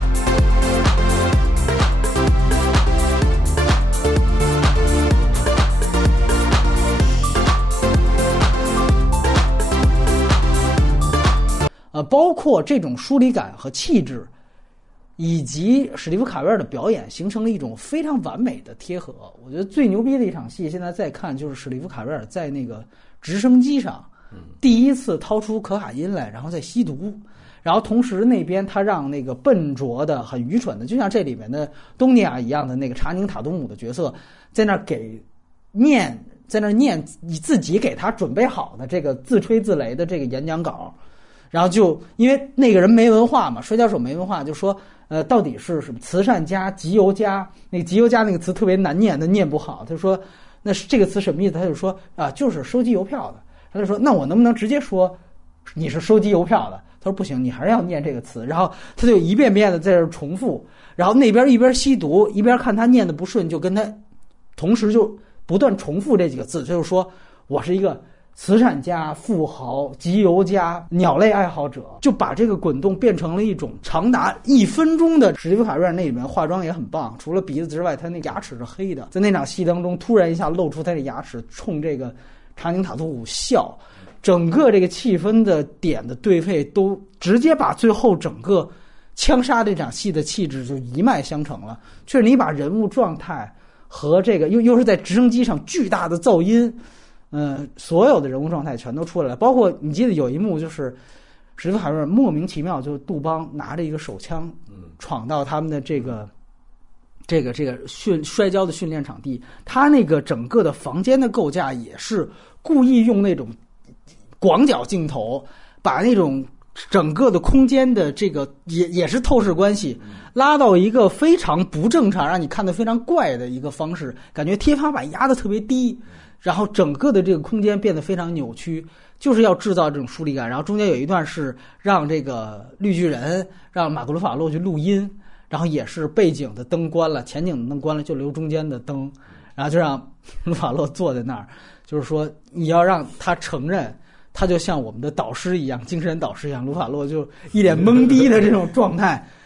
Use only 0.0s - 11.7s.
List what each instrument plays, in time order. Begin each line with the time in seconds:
Already playing: analog synth pad G3 C4 F4 A4 C5
0.03 closed hi-hat
0.15 open hi-hat, shaker
0.27 analog synth bass F1, supersaw synth A3 C4 F4 G4 C5, digital synth lead C5, closed hi-hat, shaker
0.38 kick, closed hi-hat, shaker
0.50 closed hi-hat
0.62 analog synth bass F1, supersaw synth A3 C4 F4 G4 C5, digital synth lead C5, open hi-hat, shaker
0.74 closed hi-hat, shaker
0.86 kick, clap, closed hi-hat, shaker
0.97 analog synth bass F2, supersaw synth A3 C4 F4 G4 C5, digital synth lead C5, closed hi-hat
1.09 open hi-hat, shaker
1.21 closed hi-hat, shaker
1.33 supersaw synth C4 E4 G4, analog synth pad E4 E5, digital synth lead G4, kick, closed hi-hat, shaker
1.45 closed hi-hat
1.57 open hi-hat, shaker
1.68 analog synth bass C2, supersaw synth C4 E4 A#4, digital synth lead A#4, cross-stick, closed hi-hat, shaker
1.80 kick, clap, closed hi-hat, shaker
1.92 closed hi-hat
2.04 cross-stick, open hi-hat, shaker
2.15 analog synth bass C2, supersaw synth C4 E4 G4, digital synth lead G4, closed hi-hat, shaker
2.27 kick, closed hi-hat, shaker
2.39 closed hi-hat
2.51 analog synth bass C2, supersaw synth C4 E4 G4, digital synth lead G4, cross-stick, open hi-hat, shaker
2.63 closed hi-hat, shaker
2.75 kick, clap, closed hi-hat, shaker
2.86 analog synth bass C2, supersaw synth C4 E4 G4, digital synth lead G4, closed hi-hat
2.98 open hi-hat, shaker
3.10 closed hi-hat, shaker
3.22 analog synth bass D2, analog synth pad F3 A3 D4 A4 D5, supersaw synth D4 F4 A4, digital synth lead A4, kick, closed hi-hat, shaker
3.34 closed hi-hat
3.46 open hi-hat, shaker
3.57 analog synth bass D2, supersaw synth D4 F4 D5, digital synth lead D5, cross-stick, closed hi-hat, shaker
3.69 kick, clap, closed hi-hat, shaker
3.81 closed hi-hat
3.93 open hi-hat, shaker
4.05 analog synth bass D2, supersaw synth D4 F4 A4, digital synth lead A4, closed hi-hat, shaker
4.16 kick, closed hi-hat, shaker
4.28 closed hi-hat
4.40 analog synth bass D2, supersaw synth D4 F4 A4, digital synth lead A4, open hi-hat, shaker
4.52 closed hi-hat, shaker
4.64 kick, clap, closed hi-hat, shaker
4.75 analog synth bass D2, supersaw synth D4 F4 A4, digital synth lead A4, closed hi-hat
4.87 open hi-hat, shaker
4.99 closed hi-hat, shaker
5.11 analog synth pad A#3 A#4, supersaw synth D4 F4 A#4, digital synth lead A#4, kick, closed hi-hat, shaker
5.23 closed hi-hat
5.34 clap, open hi-hat, shaker
5.46 analog synth bass A#1, supersaw synth D4 F4 D5, digital synth lead D5, cross-stick, closed hi-hat, shaker
5.58 kick, clap, closed hi-hat, shaker
5.70 open hi-hat
5.82 cross-stick, open hi-hat, shaker
5.93 analog synth bass A#1, supersaw synth D4 F4 A#4, digital synth lead A#4, closed hi-hat, shaker
6.05 kick, closed hi-hat, shaker
6.17 closed hi-hat
6.29 analog synth bass A#1, supersaw synth D4 F4 A#4, digital synth lead A#4, cross-stick, open hi-hat, shaker
6.41 closed hi-hat, shaker
6.53 kick, clap, closed hi-hat, shaker
6.64 analog synth bass A#1, supersaw synth D4 F4 A#4, digital synth lead A#4, closed hi-hat
6.76 open hi-hat, shaker
6.88 closed hi-hat, shaker
7.00 analog synth pad G3 C4 F4 A4 C5, supersaw synth A3 C4 F4 G4 C5, digital synth lead C5, kick, closed hi-hat, crash, shaker
7.12 closed hi-hat
7.23 synth bell D6, open hi-hat, shaker
7.35 analog synth bass F1, supersaw synth A3 C4 F4 G4 F5, digital synth lead F5, synth bell D6, cross-stick, closed hi-hat, shaker
7.47 synth bell D6, kick, clap, closed hi-hat, shaker
7.59 closed hi-hat
7.71 open hi-hat, shaker
7.82 analog synth bass F1, supersaw synth A3 C4 F4 G4 C5, digital synth lead C5, closed hi-hat, shaker
7.94 kick, closed hi-hat, shaker
8.06 closed hi-hat
8.18 analog synth bass F1, supersaw synth A3 C4 F4 G4 C5, digital synth lead C5, open hi-hat, shaker
8.30 closed hi-hat, shaker
8.42 kick, clap, closed hi-hat, shaker
8.53 analog synth bass F1, supersaw synth A3 C4 F4 G4 C5, digital synth lead C5, closed hi-hat
8.65 open hi-hat, shaker
8.77 synth bell D6, closed hi-hat, shaker
8.89 analog synth bass C2, analog synth pad G3 E4 E5, supersaw synth C4 E4 G4, digital synth lead G4, kick, closed hi-hat, shaker
9.01 closed hi-hat
9.12 synth bell A5, open hi-hat, shaker
9.24 analog synth bass C2, supersaw synth C4 E4 A#4, digital synth lead A#4, synth bell A5, cross-stick, closed hi-hat, shaker
9.36 kick, clap, closed hi-hat, shaker
9.48 closed hi-hat
9.60 cross-stick, open hi-hat, shaker
9.71 analog synth bass C2, supersaw synth C4 E4 G4, digital synth lead G4, closed hi-hat, shaker
9.83 kick, closed hi-hat, shaker
9.95 closed hi-hat
10.07 analog synth bass C2, supersaw synth C4 E4 G4, digital synth lead G4, cross-stick, open hi-hat, shaker
10.19 closed hi-hat, shaker
10.30 kick, clap, closed hi-hat, shaker
10.42 analog synth bass C2, supersaw synth C4 E4 G4, digital synth lead G4, closed hi-hat
10.54 open hi-hat, shaker
10.66 closed hi-hat, shaker
10.78 analog synth bass D2, analog synth pad F3 A3 D4 A4 D5, supersaw synth D4 F4 A4, digital synth lead A4, kick, closed hi-hat, shaker
10.90 closed hi-hat
11.01 synth bell D6, open hi-hat, shaker
11.13 analog synth bass D2, supersaw synth D4 F4 D5, digital synth lead D5, synth bell D6, cross-stick, closed hi-hat, shaker
11.25 synth bell D6, kick, clap, closed hi-hat, shaker
11.37 closed hi-hat
11.49 open hi-hat, shaker
11.60 analog synth bass D2, supersaw synth D4 F4 A4, digital synth lead A4, closed hi-hat, shaker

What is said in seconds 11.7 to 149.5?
呃，包括这种疏离感和气质，以及史蒂夫·卡维尔的表演，形成了一种非常完美的贴合。我觉得最牛逼的一场戏，现在再看就是史蒂夫·卡维尔在那个直升机上，第一次掏出可卡因来，然后再吸毒。然后同时那边他让那个笨拙的、很愚蠢的，就像这里面的东尼亚一样的那个查宁塔图姆的角色，在那儿给念，在那儿念你自己给他准备好的这个自吹自擂的这个演讲稿，然后就因为那个人没文化嘛，摔跤手没文化，就说呃到底是什么慈善家、集邮家？那个集邮家那个词特别难念，他念不好，他说那是这个词什么意思？他就说啊就是收集邮票的。他就说那我能不能直接说你是收集邮票的？他说不行，你还是要念这个词。然后他就一遍遍的在这重复，然后那边一边吸毒，一边看他念的不顺，就跟他同时就不断重复这几个字，就是说我是一个慈善家、富豪、集邮家、鸟类爱好者，就把这个滚动变成了一种长达一分钟的。史蒂夫·卡瑞尔那里面化妆也很棒，除了鼻子之外，他那牙齿是黑的。在那场戏当中，突然一下露出他的牙齿，冲这个查宁塔图姆笑。整个这个气氛的点的对配，都直接把最后整个枪杀这场戏的气质就一脉相承了。确实，你把人物状态和这个又又是在直升机上巨大的噪音，嗯，所有的人物状态全都出来了。包括你记得有一幕，就是史蒂夫·海瑞莫名其妙就杜邦拿着一个手枪，闯到他们的这个这个这个训摔跤的训练场地，他那个整个的房间的构架也是故意用那种。广角镜头把那种整个的空间的这个也也是透视关系拉到一个非常不正常，让你看的非常怪的一个方式，感觉天花板压的特别低，然后整个的这个空间变得非常扭曲，就是要制造这种疏离感。然后中间有一段是让这个绿巨人让马格鲁法洛去录音，然后也是背景的灯关了，前景的灯关了，就留中间的灯，然后就让鲁法洛坐在那儿，就是说你要让他承认。他就像我们的导师一样，精神导师一样，卢法洛就一脸懵逼的这种状态。